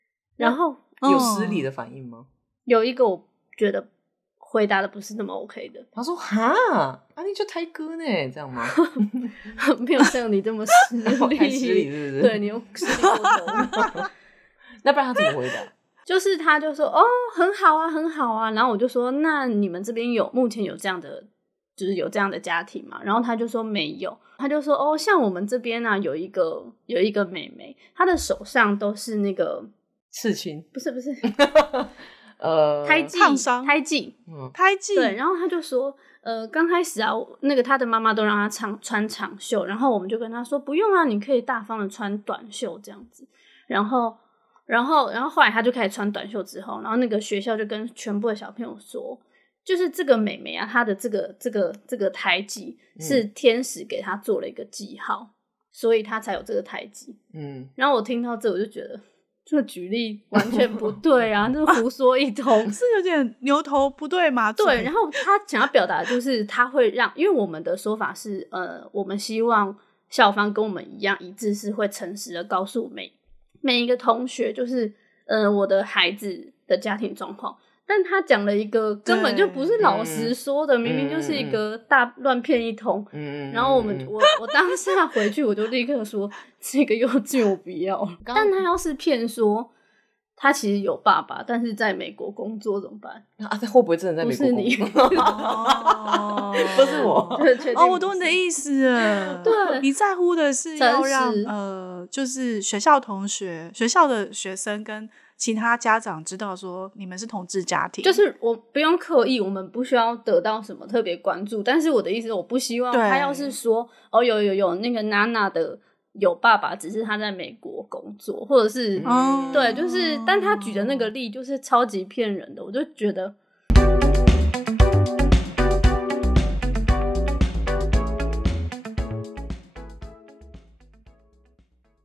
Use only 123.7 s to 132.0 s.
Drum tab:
HH |x-xx-xxxxxxx-xxx|x-xx--xxx-xx-xxx|xxxx--xxx-xx-xxx|x-xx-xxxxxxx-xxx|
SD |----o-------o---|----o-------o---|----o-------o---|----o-------o---|
BD |o---o---o---o---|o---o---o---o---|o---o---o---o---|o---o---o---o---|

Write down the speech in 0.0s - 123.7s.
然后。有失礼的反应吗？有一个我觉得 回答的不是那么 OK 的。他说：“哈，啊，你就胎哥呢？这样吗？没有像你这么失礼， 失礼是不是？对，你又失礼过头。那不然他怎么回答？就是他就说：哦，很好啊，很好啊。然后我就说：那你们这边有目前有这样的，就是有这样的家庭嘛？然后他就说没有。他就说：哦，像我们这边呢，有一个有一个妹妹，她的手上都是那个。”刺青不是不是，呃，胎记烫伤，胎记，嗯，胎记。对，然后他就说，呃，刚开始啊，那个他的妈妈都让他长穿长袖，然后我们就跟他说，不用啊，你可以大方的穿短袖这样子。然后，然后，然后后来他就开始穿短袖之后，然后那个学校就跟全部的小朋友说，就是这个美眉啊，她的这个这个这个胎记是天使给她做了一个记号，嗯、所以她才有这个胎记。嗯，然后我听到这，我就觉得。这个举例完全不 对啊！这胡说一通， 是有点牛头不对马嘴。对，然后他想要表达的就是，他会让，因为我们的说法是，呃，我们希望校方跟我们一样一致，是会诚实的告诉每每一个同学，就是，呃，我的孩子的家庭状况。但他讲了一个根本就不是老实说的，明明就是一个大乱骗一通。嗯，然后我们我我当下回去我就立刻说这个幼稚我不要。但他要是骗说他其实有爸爸，但是在美国工作怎么办？啊，他会不会真的在美国工作？不是你，哦，不是我。哦，我懂你的意思了。对，你在乎的是要让呃，就是学校同学、学校的学生跟。其他家长知道说你们是同志家庭，就是我不用刻意，我们不需要得到什么特别关注。但是我的意思，我不希望他要是说哦，有有有那个娜娜的有爸爸，只是他在美国工作，或者是、嗯、对，就是但他举的那个例就是超级骗人的，我就觉得，